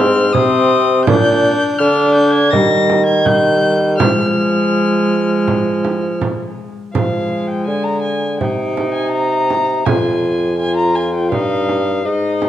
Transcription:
Already playing: bassoon G#2, viola C4, violin F6
0.33 bassoon C3, viola C4, violin D#6, frame drum
1.05 bassoon A#2, viola D4, violin G6, frame drum
1.79 bassoon D3, viola D4, violin F6
2.15 violin G6
2.33 violin G#6
2.51 bassoon D#3, viola G3, violin A#6, frame drum
2.90 frame drum
3.06 violin G#6
3.25 viola G3, violin G6, frame drum
3.98 bassoon F3, viola G#3, violin F6, frame drum
5.48 frame drum
5.85 frame drum
6.21 frame drum
6.94 bassoon F3, viola G#3, violin F5, frame drum
7.48 violin G5
7.67 bassoon D3, violin G#5
7.84 violin A#5
8.02 violin G#5
8.40 bassoon C3, viola D#4, violin G5, frame drum
8.77 frame drum
8.94 violin G#5
9.12 violin A#5
9.50 frame drum
9.85 bassoon F2, viola F4, violin G#5, frame drum
10.58 viola F4, violin G#5
10.77 violin A#5
10.95 violin G#5
11.14 violin G5
11.32 bassoon G2, viola D#4, violin F5, frame drum
11.69 frame drum
12.05 bassoon G#2, viola D#4, violin D#5
12.42 frame drum

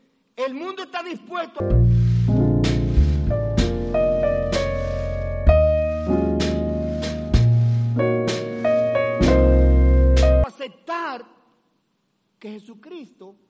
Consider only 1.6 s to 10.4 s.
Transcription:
Already playing: grand piano A#3 C4 D#4 F4 G4 A#4 C5 D5 D#5
1.70 upright bass A#1, brush sweep
2.28 grand piano C3 G#3
2.35 grand piano D3 F4
2.64 brush sweep, snare, hi-hat pedal
2.97 upright bass D2
3.26 upright bass A1, grand piano D5
3.57 upright bass F1, grand piano A#3 F4, brush sweep, snare
3.94 grand piano D#5
4.23 grand piano D5
4.52 grand piano C#5, brush sweep, snare, hi-hat pedal
5.46 upright bass D#2, grand piano D#5, brush sweep
6.06 grand piano F#3 G#3 C#4
6.12 grand piano F4
6.40 brush sweep, snare, hi-hat pedal
7.02 snare
7.33 upright bass A#2, brush sweep, snare
7.96 grand piano A#3 D#4 F#4 C#5
8.27 brush sweep, snare, hi-hat pedal
8.64 grand piano D#5
8.95 grand piano C#5
9.20 upright bass C2, grand piano F3 A#3 C4, brush sweep, snare
9.25 grand piano D#4 C5
10.16 brush sweep, snare, hi-hat pedal
10.22 grand piano D#5

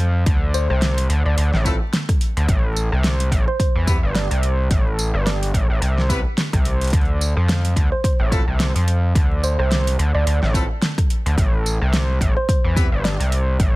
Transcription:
Already playing: analog synth bass F2
0.26 analog synth bass D2, kick, closed hi-hat
0.54 synth pluck C5, tambourine
0.70 analog synth bass C2, synth pluck C5, cross-stick
0.82 snare, closed hi-hat
0.98 closed hi-hat
1.10 analog synth bass D2, closed hi-hat
1.26 analog synth bass D2, synth pluck D5
1.38 analog synth bass D2, closed hi-hat
1.53 analog synth bass A1, snare
1.65 horn section A3 C4 E4 F4 A4, kick, closed hi-hat, tambourine
1.93 cross-stick, snare, closed hi-hat
2.09 kick, cross-stick, closed hi-hat
2.21 closed hi-hat
2.37 analog synth bass D2, closed hi-hat
2.48 analog synth bass A1, kick, closed hi-hat
2.77 tambourine
2.92 analog synth bass C2, cross-stick
3.04 snare, closed hi-hat
3.20 closed hi-hat
3.32 analog synth bass A1, kick, closed hi-hat
3.48 synth pluck C5
3.60 synth pluck C5, kick, closed hi-hat
3.76 analog synth bass E2
3.87 horn section B3 C4 E4 G4 B4, kick, closed hi-hat, tambourine
4.03 analog synth bass G1
4.15 synth pluck D5, snare, closed hi-hat
4.31 analog synth bass C2, closed hi-hat
4.43 closed hi-hat
4.71 analog synth bass A1, kick, closed hi-hat
4.99 tambourine
5.14 analog synth bass G1, cross-stick
5.26 synth pluck D5, snare, closed hi-hat
5.43 closed hi-hat
5.54 analog synth bass A1, kick, closed hi-hat
5.70 analog synth bass A1
5.82 analog synth bass C2, closed hi-hat
5.98 snare
6.10 horn section B3 C4 E4 G4 B4, kick, closed hi-hat, tambourine
6.38 cross-stick, snare, closed hi-hat
6.53 analog synth bass C2, kick, cross-stick, closed hi-hat
6.65 closed hi-hat
6.81 closed hi-hat
6.84 closed hi-hat
6.87 closed hi-hat
6.90 analog synth bass D2, kick, closed hi-hat
6.93 closed hi-hat
7.05 closed hi-hat
7.21 tambourine
7.37 analog synth bass F2, cross-stick
7.49 snare, closed hi-hat
7.65 closed hi-hat
7.76 analog synth bass D2, kick, closed hi-hat
7.92 synth pluck C5
8.04 synth pluck C5, kick, closed hi-hat
8.20 analog synth bass A1
8.32 horn section A3 C4 E4 F4 A4, kick, closed hi-hat, tambourine
8.48 analog synth bass C2
8.60 snare, closed hi-hat
8.75 analog synth bass F2, closed hi-hat
8.88 closed hi-hat
9.15 analog synth bass D2, kick, closed hi-hat
9.44 synth pluck C5, tambourine
9.59 analog synth bass C2, synth pluck C5, cross-stick
9.72 snare, closed hi-hat
9.87 closed hi-hat
9.99 analog synth bass D2, closed hi-hat
10.15 analog synth bass D2, synth pluck D5
10.27 analog synth bass D2, closed hi-hat
10.43 analog synth bass A1, snare
10.54 horn section A3 C4 E4 F4 A4, kick, closed hi-hat, tambourine
10.82 cross-stick, snare, closed hi-hat
10.98 kick, cross-stick, closed hi-hat
11.10 closed hi-hat
11.26 analog synth bass D2, closed hi-hat
11.38 analog synth bass A1, kick, closed hi-hat
11.66 tambourine
11.82 analog synth bass C2, cross-stick
11.94 snare, closed hi-hat
12.21 analog synth bass A1, kick, closed hi-hat
12.37 synth pluck C5
12.49 synth pluck C5, kick, closed hi-hat
12.64 analog synth bass E2
12.76 horn section B3 C4 E4 G4 B4, kick, closed hi-hat, tambourine
12.92 analog synth bass G1
13.04 synth pluck D5, snare, closed hi-hat
13.20 analog synth bass C2, closed hi-hat
13.32 closed hi-hat
13.60 analog synth bass A1, kick, closed hi-hat

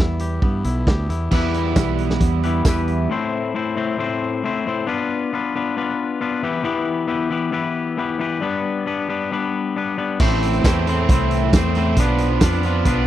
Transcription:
Already playing: fingered electric bass E2, clean electric guitar E3 B3 G4, overdriven electric guitar G3 B3 E4
0.00 clean electric guitar E4
0.19 clean electric guitar G4, closed hi-hat
0.42 fingered electric bass G2, clean electric guitar B3, kick
0.64 fingered electric bass B1, clean electric guitar E4, closed hi-hat
0.87 fingered electric bass D2, clean electric guitar G4, kick, snare
1.09 fingered electric bass E2, clean electric guitar E4, snare, closed hi-hat
1.31 fingered electric bass E2, clean electric guitar E3 B3 E4 G4 B4, overdriven electric guitar G3, kick, crash
1.54 closed hi-hat
1.76 fingered electric bass B1, kick, snare, closed hi-hat, tambourine
1.98 closed hi-hat
2.10 snare
2.21 fingered electric bass E2, kick, closed hi-hat
2.43 clean electric guitar E3 B3 E4 G4 B4, closed hi-hat
2.65 fingered electric bass E2, clean electric guitar E3 B3 E4 G4, kick, snare, closed hi-hat, tambourine
2.70 clean electric guitar B4
2.77 closed hi-hat
2.88 closed hi-hat
3.10 clean electric guitar A2 A3 C4 E4 C5
3.54 clean electric guitar A2 A3 C4 E4 C5
3.76 clean electric guitar A2 A3 C4 E4 C5
3.98 clean electric guitar A2 A3 C4 E4 C5
4.44 clean electric guitar A2 A3 C4 E4 C5
4.66 clean electric guitar A2 A3 C4 E4 C5
4.87 clean electric guitar B3 D4 F4 B4
5.33 clean electric guitar B3 D4 F4 B4
5.56 clean electric guitar B3 D4 F4 B4
5.77 clean electric guitar B3 D4 F4 B4
6.21 clean electric guitar B3 D4 F4 B4
6.43 clean electric guitar E3 B3 E4 G4 B4
6.63 clean electric guitar E3 B3 E4 G4 B4
7.07 clean electric guitar E3 B3 E4 G4 B4
7.30 clean electric guitar E3 B3 E4 G4 B4
7.52 clean electric guitar E3 B3 E4 G4 B4
7.97 clean electric guitar E3 B3 E4 G4 B4
8.19 clean electric guitar E3 B3 E4 G4 B4
8.41 clean electric guitar G3 B3 D4 B4
8.86 clean electric guitar G3 B3 D4 B4
9.08 clean electric guitar G3 B3 D4 B4
9.31 clean electric guitar G3 B3 D4 B4
9.76 clean electric guitar G3 B3 D4 B4
9.98 clean electric guitar G3 B3 D4 B4
10.20 fingered electric bass A1, clean electric guitar A2 A3 C4 E4 C5, overdriven electric guitar E3, kick, crash
10.42 closed hi-hat
10.53 closed hi-hat
10.64 fingered electric bass E2, clean electric guitar A2 A3 C4 E4 C5, overdriven electric guitar E3, kick, snare, closed hi-hat, tambourine
10.86 clean electric guitar A2 A3 C4 E4 C5, overdriven electric guitar E3, closed hi-hat
11.08 fingered electric bass C2, clean electric guitar A2 A3 C4 E4 C5, overdriven electric guitar E3, kick, closed hi-hat
11.31 closed hi-hat
11.53 fingered electric bass E2, clean electric guitar A2 A3 C4 E4 C5, overdriven electric guitar E3, kick, snare, closed hi-hat, tambourine
11.75 clean electric guitar A2 A3 C4 E4 C5, overdriven electric guitar E3, snare, closed hi-hat
11.96 fingered electric bass B1, overdriven electric guitar F3, clean electric guitar B3 D4 F4, kick, closed hi-hat
12.01 clean electric guitar B4
12.18 closed hi-hat
12.40 fingered electric bass F2, overdriven electric guitar F3, clean electric guitar B3 D4 F4 B4, kick, snare, closed hi-hat, tambourine
12.52 closed hi-hat
12.63 overdriven electric guitar F3, clean electric guitar B3 D4 F4 B4, closed hi-hat
12.85 fingered electric bass B1, overdriven electric guitar F3, clean electric guitar B3 D4 F4 B4, kick, closed hi-hat

